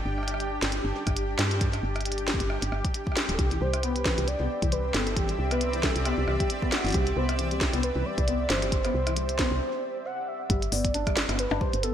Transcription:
Already playing: D4 G4
0.05 G1
0.18 cross-stick
0.23 cross-stick
0.28 cross-stick, closed hi-hat
0.34 cross-stick
0.40 closed hi-hat
0.62 G1, snare, closed hi-hat
0.72 closed hi-hat
0.85 G1
1.07 G1, kick, cross-stick, closed hi-hat
1.17 closed hi-hat
1.39 G2, snare
1.51 closed hi-hat
1.61 kick, closed hi-hat
1.73 cross-stick, closed hi-hat
1.83 G1
1.96 cross-stick, closed hi-hat
2.01 closed hi-hat
2.06 closed hi-hat
2.12 closed hi-hat
2.18 closed hi-hat
2.28 snare
2.34 kick
2.40 G1, closed hi-hat
2.50 cross-stick
2.62 G1, closed hi-hat
2.72 G1, cross-stick
2.85 kick, closed hi-hat
2.94 closed hi-hat
3.07 kick
3.12 cross-stick
3.17 snare
3.29 D1, closed hi-hat
3.34 A4
3.39 C2 C4 G4, kick, closed hi-hat
3.47 E3 E5, closed hi-hat
3.61 C2 G3 C5
3.74 D5, cross-stick, closed hi-hat
3.83 B3 B4, closed hi-hat
3.96 closed hi-hat
4.05 E3, kick, snare
4.18 C2 G3, closed hi-hat
4.28 D5, closed hi-hat
4.40 C2 B3
4.62 C2 E3, kick, closed hi-hat
4.72 G3 B4, closed hi-hat
4.94 G1 B3 A4, snare
5.07 closed hi-hat
5.17 E3 G4, kick, closed hi-hat
5.29 G3, closed hi-hat
5.39 C2
5.51 B3 B4, cross-stick, closed hi-hat
5.61 closed hi-hat
5.73 E3, closed hi-hat
5.83 G3 A4, kick, snare
5.96 C2, closed hi-hat
6.05 B3 G4, cross-stick, closed hi-hat
6.18 C2
6.28 C2 E3, cross-stick
6.40 G3, kick, closed hi-hat
6.50 closed hi-hat
6.62 B3, kick
6.72 F#4, cross-stick, snare
6.84 G1 E3, closed hi-hat
6.87 closed hi-hat
6.88 closed hi-hat
6.90 closed hi-hat
6.92 closed hi-hat
6.94 C2 G3 G4, kick, closed hi-hat
7.07 closed hi-hat
7.17 C2 B3 C5
7.29 cross-stick, closed hi-hat
7.39 E3, closed hi-hat
7.51 G3, closed hi-hat
7.61 kick, snare
7.73 C2 B3, closed hi-hat
7.83 B4, closed hi-hat
7.96 C2 E3
8.05 G3 D5
8.18 C2, kick, closed hi-hat
8.28 B3, closed hi-hat
8.50 G1 E3 C5, snare
8.62 G3, closed hi-hat
8.72 kick, closed hi-hat
8.85 B3, cross-stick, closed hi-hat
8.94 C2
9.07 E3, cross-stick, closed hi-hat
9.17 G3, closed hi-hat
9.29 closed hi-hat
9.39 B3, kick, snare
9.51 C2
10.06 F#5
10.28 E5
10.50 G1 G3, kick, closed hi-hat
10.62 closed hi-hat
10.72 G1 B3 D5, open hi-hat
10.85 kick, closed hi-hat
10.94 D4, closed hi-hat
11.07 G3, kick, cross-stick, closed hi-hat
11.17 snare
11.29 G1 B3, cross-stick, closed hi-hat
11.39 B4, closed hi-hat
11.51 G1 D4, percussion blips
11.61 G3 C5, kick
11.73 G1, closed hi-hat
11.83 B3 A4, closed hi-hat

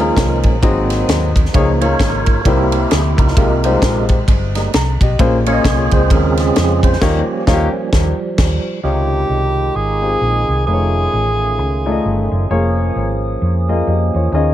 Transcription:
Already playing: D#3 F3 G#3 C#4 F4 A#4
0.00 A#3 D#4 F4 G#4 A#4
0.17 C2, kick, snare, ride bell
0.43 A#1, kick, ride bell
0.61 G#1 G#2 F#3 A#3 C4 D#4 F#4 G#4 D#5, kick, ride bell
0.90 snare, ride bell
1.08 D#2, snare, ride bell
1.36 kick, ride bell
1.45 snare
1.53 C#2 C#3 F3 A#3 D#4 F4 G#4 C#5, kick, ride bell
1.81 A#3 D#4 F4 G#4 A#4 C#5, ride bell
1.99 G#1, kick, snare, ride bell
2.26 kick, ride bell
2.44 C2 C3 G3 A#3 C4 E4 G4 A#4 C5, kick, ride bell
2.72 ride bell
2.90 D2 G#4, snare, ride bell
3.17 C#2 D#4 F4 A#4, kick, ride bell
3.28 snare
3.37 C2 C3 G#3 A#3 D#4 F4 G4 A#4, kick, ride bell
3.64 G3 D#4 F4 G4 C5, ride bell
3.70 G#3
3.82 A#1, kick, snare, ride bell
4.09 kick, ride bell
4.28 G1, kick, ride bell
4.55 G3 G#3 A#3 D#4, snare, ride bell
4.73 C2 A#5, snare, ride bell
5.01 B1 G4 D#5, kick, ride bell
5.19 A#1 A#2 A#3 C#4 F4 G#4 C5, kick, ride bell
5.46 A#3 C#4 F4 G#4 C#5, ride bell
5.53 D#5
5.64 C2, kick, snare, ride bell
5.91 C#2 C#3 G#3 C4 C5, kick, ride bell
6.10 D#2 C#4 F4 A#4, kick, ride bell
6.37 C4 C#4 G#4, snare, ride bell
6.56 F2, snare, ride bell
6.83 C5, kick, ride bell
6.93 snare
7.01 D#2 D#3 F3 G3 A#3 C#4 D#4 F4 G4 C#5, kick, snare, crash
7.47 D#2 A#3 D#4 F4 C#5, kick, snare
7.53 G4
7.93 D#2, kick, snare
8.38 D#2, kick, snare, crash
8.83 C#2 C3 C#3 D#3 G#3 D#4 F4 G4 C#5
9.29 C2
9.75 G#1 G#4
10.02 C4 D#4 F4 G4
10.08 G#4
10.21 A#1
10.48 C2
10.66 F1 A3 C#4 D#4 F4 G#4 B4
10.73 C#5
11.13 A1
11.59 C#2
11.86 A3 D#4 F4 D5
11.92 D#5
12.05 G1
12.32 F#1
12.50 F1 F3 A#3 F4 G#4 C#5
12.96 G#1
13.42 F2
13.69 A#3 F4 G#4 D#5
13.87 F2 G4 D#5
14.14 E2 F4 C#5
14.32 D#2 D#3 C#4 D#4 F4 G#4 D#5

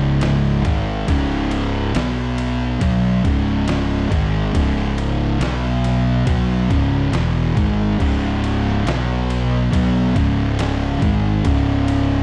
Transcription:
Already playing: C#1 C#2 G#2 C#3
0.21 snare, ride
0.65 G#1 G#2 D#3 G#3, kick, ride
1.08 C#1 C#2 G#2 C#3, kick, ride
1.51 ride
1.94 B1 B2 F#3 B3, snare, ride
2.38 ride
2.80 B1 B2 F#3 B3, kick, ride
3.23 C#1 C#2 G#2 C#3, kick, ride
3.68 snare, ride
4.10 G#1 G#2 D#3 G#3, kick, ride
4.54 C#1 C#2 G#2 C#3, kick, ride
4.98 ride
5.40 B1 B2 F#3 B3, snare, ride
5.84 snare, ride
6.26 B1 B2 F#3 B3, kick, ride
6.69 C#1 C#2 G#2 C#3, kick, ride
7.12 E1 E2 B2 E3, snare, ride
7.55 G#1 G#2 D#3 G#3, kick, ride
7.98 C#1 C#2 G#2 C#3, kick, crash
8.44 ride
8.67 snare
8.85 B1 B2 F#3 B3, snare, ride
9.30 ride
9.72 B1 B2 F#3 B3, kick, ride
10.15 C#1 C#2 G#2 C#3, kick, ride
10.59 snare, ride
11.01 G#1 G#2 D#3 G#3, kick, ride
11.44 C#1 C#2 G#2 C#3, kick, ride
11.88 ride

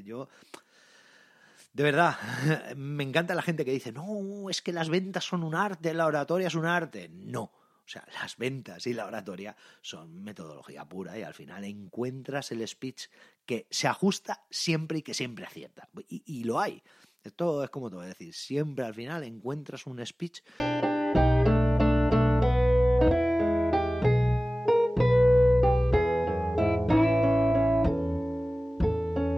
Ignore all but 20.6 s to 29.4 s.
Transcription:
Already playing: E3 D4 G4
20.83 D4 G4
21.15 B1 B2 D#4 G4
21.46 A3 D4
21.80 A3 D4
22.11 B1 A3 D4
22.42 B3
23.01 D#4
23.06 E2
23.11 E4
23.39 G#3
23.73 G4
24.02 B1 E3 G#4
24.68 A#4
24.97 B1 E2 B4
25.63 G4
25.92 E2 G#4
26.27 F#2
26.58 G#2 E4
26.88 A1 A2 E3 C#4 E4
27.23 C#4
27.55 C#4
27.84 E2 E3 A4
28.80 E2 A2 A4
29.16 C#4

